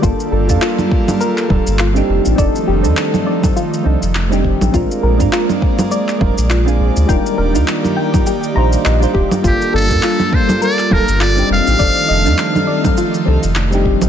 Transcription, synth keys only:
X:1
M:4/4
L:1/16
Q:"Swing 16ths" 1/4=102
K:Gm
V:1 name="Synth keys"
[G,B,DFA]3 [G,B,DFA]4 [G,B,DFA] z2 [G,B,DFA] z2 [G,CDEG]3 | [G,CDEA]3 [G,CDEA]4 [G,CDEA] z2 [G,CDEA] z2 [G,CDEG]3 | [_A,CDFB]3 [A,CDFB]4 [A,CDFB] z2 [A,CDFB] z2 [A,CDF_A]3 | [G,DEFB]3 [G,DEFB]4 [G,DEFB] z2 [G,DEFc]3 [G,DEFc]3 |
[G,B,DFA]3 [G,B,DFA]4 [G,B,DFA] z2 [G,B,DFA] z2 [G,CDEG]3 | [G,CDEA]3 [G,CDEA]4 [G,CDEA] z2 [G,CDEA] z2 [G,CDEG]3 |]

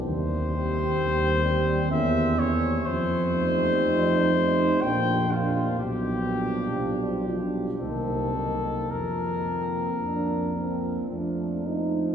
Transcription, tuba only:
X:1
M:3/4
L:1/8
Q:1/4=61
K:Fmix
V:1 name="Tuba" clef=bass
E,,2 E,,2 =E,,2 | F,,2 F,,2 B,,,2 | =B,,,2 B,,,2 C,,2 | F,,2 F,,2 F,,2 |]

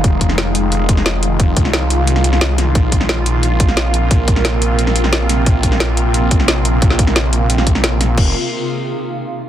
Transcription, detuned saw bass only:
X:1
M:4/4
L:1/8
Q:1/4=177
K:Fm
V:1 name="Detuned saw bass" clef=bass
F,,,8 | F,,, C,,6- C,, | B,,,8 | B,,,8 |
B,,,8 | B,,,8 | F,,, z6 z |]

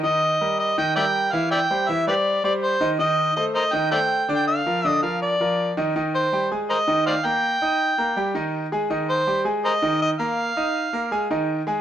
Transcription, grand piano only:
X:1
M:4/4
L:1/8
Q:1/4=162
K:Eb
V:1 name="Grand piano"
[E,Ee]2 [G,GB]2 [E,Ee] [G,GB]2 [_F,_F_f]- | [_F,_F_f] [G,Gc] [=E,=E=e] [G,Gc]2 [G,Gc]2 [_E,_E_e] | [E,Ee]2 [=A,=Ac]2 [E,Ee] [A,Ac]2 [D,Dd]- | [D,Dd] [F,FB] [D,Dd] [F,FB]2 [F,FB]2 [E,Ee] |
[E,Ee]2 [G,Gg] [A,Aa]2 [E,Ee]2 [B,Bb]- | [B,Bb] [Eee']2 [B,Bb] [G,Gg] [E,Ee]2 [A,Aa] | [E,Ee]2 [G,Gg] [A,Aa]2 [E,Ee]2 [B,Bb]- | [B,Bb] [Eee']2 [B,Bb] [A,Aa] [E,Ee]2 [A,Aa] |]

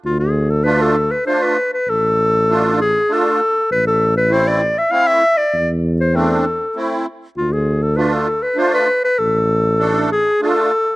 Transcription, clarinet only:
X:1
M:3/4
L:1/16
Q:1/4=98
K:none
V:1 name="Clarinet"
F ^G2 A B A2 B c B2 B | A6 ^G2 A4 | B A2 B c d2 e f e2 d- | d z2 c A6 z2 |
F ^G2 A B A2 B c B2 B | A6 ^G2 A4 |]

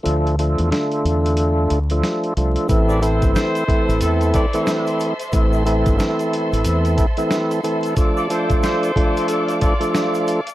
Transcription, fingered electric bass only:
X:1
M:4/4
L:1/16
Q:"Swing 16ths" 1/4=91
K:Am
V:1 name="Fingered electric bass" clef=bass
D,,3 E,, z2 E,,4 D,,2 z2 C,, z | A,,,3 G,,, z3 A,,, E,,2 z6 | A,,,3 G,,, z3 A,,, E,,2 z6 | z16 |]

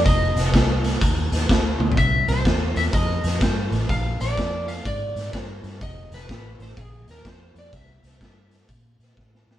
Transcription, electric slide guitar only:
X:1
M:4/4
L:1/8
Q:"Swing" 1/4=125
K:Fmix
V:1 name="Electric slide guitar"
e6 z2 | =e c2 e _e2 c z | f d2 f d2 c z | e =B2 c _A _B c d |
=e6 z2 |]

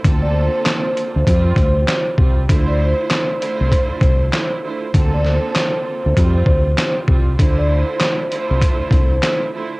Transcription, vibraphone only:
X:1
M:4/4
L:1/16
Q:"Swing 16ths" 1/4=98
K:Dm
V:1 name="Vibraphone"
z d c8 c3 z3 | z d c8 c3 z3 | z d c8 c3 z3 | z d c8 c3 z3 |]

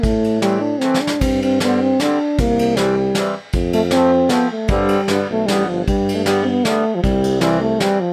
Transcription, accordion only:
X:1
M:3/4
L:1/8
Q:1/4=154
K:C
V:1 name="Accordion" clef=bass
z2 [E,A,C] z [E,A,C] z | z2 [D,G,C] z [D,G,C] z | z2 [E,G,C] z [E,G,C] z | z2 [F,A,C] z [F,A,C] z |
[D,G,C]2 [D,G,B,] z [D,G,B,] z | z2 [D,G,B,] z [D,G,B,] z | z2 [E,G,C] z [E,G,C] z |]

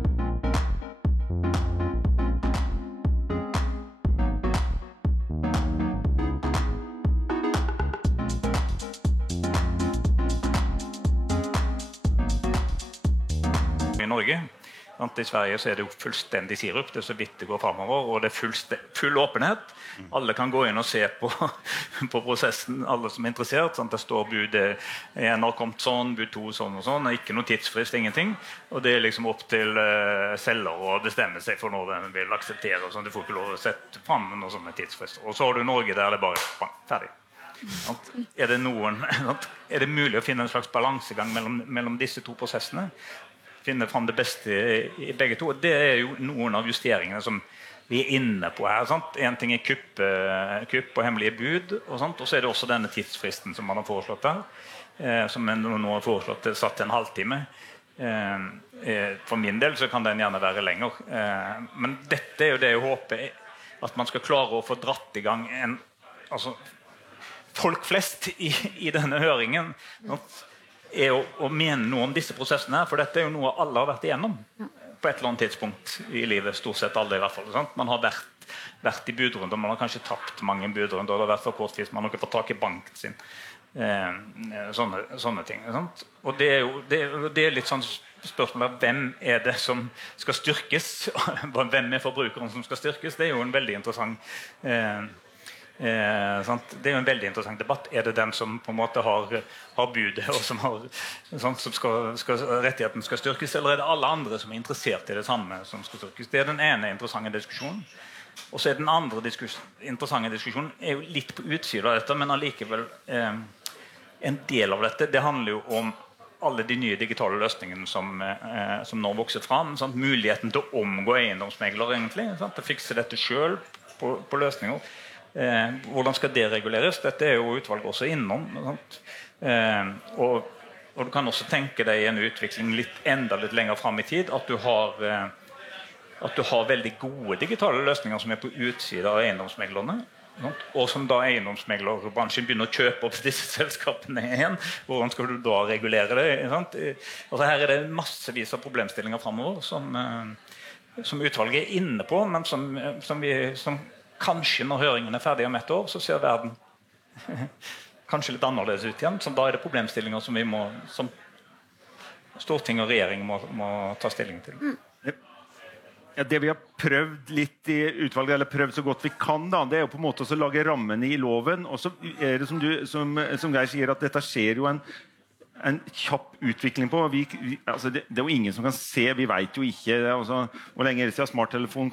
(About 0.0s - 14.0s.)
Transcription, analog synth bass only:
X:1
M:4/4
L:1/16
Q:"Swing 16ths" 1/4=120
K:Abdor
V:1 name="Analog synth bass" clef=bass
B,,,3 B,,, z F,,, z4 F,,4- F,, B,,, | B,,,3 B,,, z F,,, z4 F,, z4 z | A,,,3 A,,, z E,,, z4 E,,4- E,, A,,, | D,,3 D,, z A,,, z8 D,, z |
B,,,3 B,,, z F,,, z4 F,,4- F,, B,,, | B,,,3 B,,, z F,,, z4 F,, z4 z | A,,,3 A,,, z E,,, z4 E,,4- E,, A,,, |]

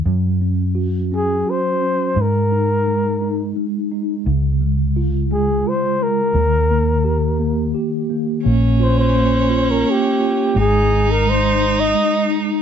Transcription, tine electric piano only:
X:1
M:3/4
L:1/8
Q:1/4=86
K:Ab
V:1 name="Tine electric piano"
_G, D _G D G D | z E A, E A, E | D, A, F A, F A, | E, B, G B, G B, |
B, F B, F B, F | A, E A, E A, E |]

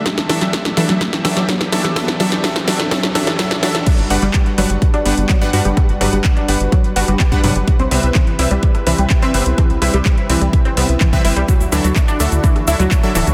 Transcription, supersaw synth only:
X:1
M:4/4
L:1/16
Q:1/4=126
K:G
V:1 name="Supersaw synth"
z2 [F,DAe] z3 [F,DAe] z3 [F,DAe] z3 [F,DAe] z | [F,DAe] z [F,DAe] z [F,DAe] z [F,DAe] z [F,DAe] z [F,DAe] z [F,DAe] z [F,DAe] z | z2 [G,,G,DBf] z3 [G,,G,DBf] z3 [G,,G,DBf] z2 [G,,G,DBf] [G,,G,DBf] z | z2 [G,,G,DBf] z3 [G,,G,DBf] z3 [G,,G,DBf] z2 [G,,G,DBf] [C,G,DBf] z |
z2 [C,G,CBe] z3 [C,G,CBe] z3 [C,G,CBe] z2 [C,G,CBe] [C,G,CBe] z | z2 [C,G,CBe] z3 [C,G,CBe] z3 [C,G,CBe] z2 [C,G,CBe] [G,CBe] z | z2 [F,DAe] z3 [F,DAe] z3 [F,DAe] z2 [F,DAe] [F,DAe] z |]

